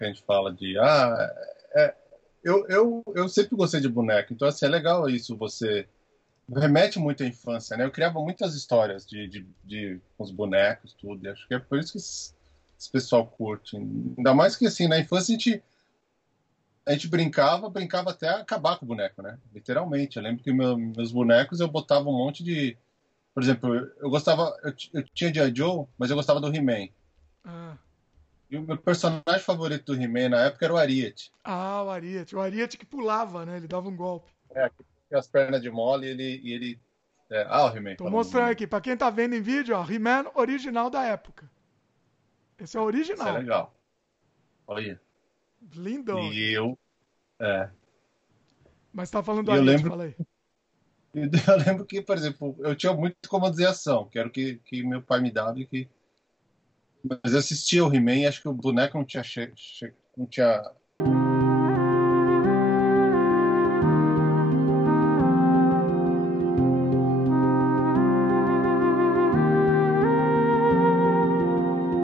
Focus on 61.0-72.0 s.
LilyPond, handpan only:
<<
  \new Staff \with { instrumentName = "Handpan" } { \time 4/4 \key c \minor \tempo 4 = 87 c'8 g'8 c'16 g'16 c'16 g'16 c'8 g'16 c'16 g'16 ees'8 g'16 | bes8 g'8 c'16 g'16 bes16 g'16 c'8 g'16 c'16 f'16 c'8 f'16 | c'8 g'8 c'16 g'16 c'16 g'16 c'8 g'16 c'16 g'16 ees'8 g'16 | bes8 g'8 c'16 g'16 bes16 g'16 c'8 g'16 c'16 f'16 c'8 f'16 | }
  \new Staff \with { instrumentName = "Handpan" } { \clef bass \time 4/4 \key c \minor c8 c4. g8 r4. | ees8 ees4. f8 r4. | c8 c4. g8 r4. | ees8 ees4. f8 r4. | }
>>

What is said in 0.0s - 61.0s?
Que a gente fala de, ah, é, eu, eu, eu sempre gostei de boneco, então assim, é legal isso, você remete muito à infância, né? Eu criava muitas histórias de, de, de os bonecos, tudo. E acho que é por isso que esse, pessoal curte. Ainda mais que assim, na infância a gente, a gente brincava, brincava até acabar com o boneco, né? Literalmente. Eu lembro que meu, meus bonecos eu botava um monte de. Por exemplo, eu gostava. Eu, eu tinha de Joe, mas eu gostava do He-Man. Ah. E o meu personagem favorito do He-Man na época era o Ariete. Ah, o Ariete. O Ariete que pulava, né? Ele dava um golpe. É, as pernas de mole e ele. E ele é, ah, o He-Man. Tô mostrando aqui. Pra quem tá vendo em vídeo, ó, He-Man original da época. Esse é o original. Isso é legal. Olha. Lindo. E eu. É. Mas tá falando do Ariete, lembro... fala aí. Eu lembro que, por exemplo, eu tinha muito comandos de ação, que era o que, que meu pai me dava e que. Mas eu assistia o He-Man e acho que o boneco não tinha, che... não tinha